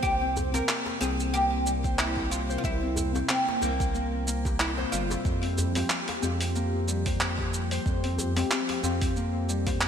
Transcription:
Already playing: A#3 C4 G4 C5
0.03 C2 C3 A#3 G4, kick, shaker
0.21 C4
0.36 djembe bass, shaker
0.54 C4 A#4, djembe slap, djembe tone, shaker
0.69 clap, shaker
0.86 djembe slap
1.00 C2 C4 G#4, shaker
1.20 shaker
1.33 A#3 G4, shaker
1.66 G3, shaker
1.84 C5, kick, shaker
1.99 E4, clap, shaker
2.17 G4, kick, djembe tone
2.31 F4, shaker
2.49 C5, shaker
2.58 F4
2.64 C2 E4, kick, shaker
2.82 C4
2.96 djembe bass, shaker
3.15 C4, djembe slap, djembe tone, shaker
3.29 C4, clap, shaker
3.48 djembe slap
3.61 C2 A#3 C4, djembe tone, shaker
3.80 kick, shaker
3.94 A#3, shaker
4.27 A#3, shaker
4.45 G4, kick, djembe slap, djembe tone, shaker
4.60 E4, clap, shaker
4.78 C5, djembe slap, djembe tone
4.92 G1 G3 F4, shaker
5.10 E4, djembe slap, djembe tone, shaker
5.24 F2 F3 C4 G4, kick, shaker
5.43 C4, open hi-hat
5.58 djembe bass, shaker
5.75 G#3 C4 F4 G4, open hi-hat, djembe slap, djembe tone, shaker
5.90 C4, clap, shaker
6.08 open hi-hat, djembe slap
6.22 F2 G#3 C4 F4 G4, shaker
6.41 open hi-hat, shaker
6.55 A#3, shaker
6.88 G3, shaker
7.06 C5, kick, open hi-hat, shaker
7.20 clap, shaker
7.39 G4, kick, djembe tone
7.53 shaker
7.71 C5, open hi-hat, shaker
7.86 F2, kick, shaker
8.04 C4, open hi-hat
8.18 djembe bass, shaker
8.36 G#3 C4 F4 G4, open hi-hat, djembe slap, shaker
8.51 C4, clap, shaker
8.69 open hi-hat, djembe slap
8.83 F2 C4 F4 G4, djembe tone, shaker
9.01 kick, open hi-hat, shaker
9.16 A#3, shaker
9.49 G3, shaker
9.66 C5, kick, open hi-hat, djembe slap, djembe tone, shaker
9.81 clap, shaker

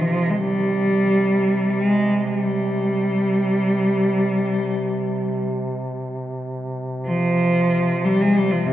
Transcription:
Already playing: C3
0.01 F3
0.30 G#3
0.38 G3
1.70 G3
1.83 G#3
2.26 G#3
2.38 G3
7.07 F3
8.05 G3
8.21 G#3
8.37 G3
8.51 F3
8.66 C3

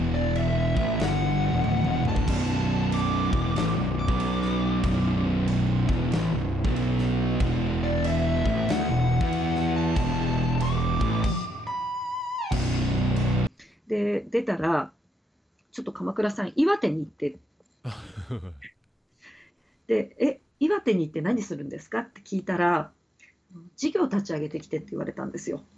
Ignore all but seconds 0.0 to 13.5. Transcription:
Already playing: E1 E2 B2 E3 B3 F#4
0.14 D5
0.35 E5, crash
0.76 A1 A2 E3 A3, kick
0.99 G1 G2 D3 G3 F#5, snare, crash
1.51 E1 E2 B2
1.63 D1 D2 A2, high tom
1.83 E1 E2 B2, mid tom
2.03 D1 D2 A2 D3, mid tom
2.08 A5
2.16 kick
2.26 B0 B1 F#2 B2 C#4, kick, crash
2.92 D6, crash
3.32 E1 E2 B2 E3, kick
3.55 A1 A2 E3, snare, crash
3.77 B0 B1 F#2
3.99 D6
4.08 B1 B2 F#3 B3, kick
4.20 crash
4.42 snare
4.84 B0 B1 F#2 B2 E4, kick, crash
5.48 crash
5.89 E1 E2 B2 E3, kick
6.11 A1 A2 E3, snare, crash
6.33 B0 B1 F#2
6.64 B1 B2 F#3 B3, kick
6.76 crash
6.99 snare
7.40 E1 E2 B2 E3 F#4, kick, crash
7.83 D5
8.04 E5, crash
8.45 A1 A2 E3 A3, kick
8.68 D2 D3 A3 F#5, snare, crash
8.89 E1 E2 B2
9.21 E2 E3 B3 E4, kick
9.33 crash
9.55 snare
9.76 A5
9.96 E1 E2 B2 E3 G4, kick, crash
10.60 D6, crash
11.00 A1 A2 E3 A3, kick
11.24 kick, crash
11.67 B5
12.52 B0 B1 F#2 B2 B3 F#4 C#5, kick, crash
13.16 crash

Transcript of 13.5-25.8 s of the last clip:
で出たら、ちょっと鎌倉さん、岩手に行って、で、え、岩手に行って何するんですかって聞いたら、事業立ち上げてきてって言われたんですよ。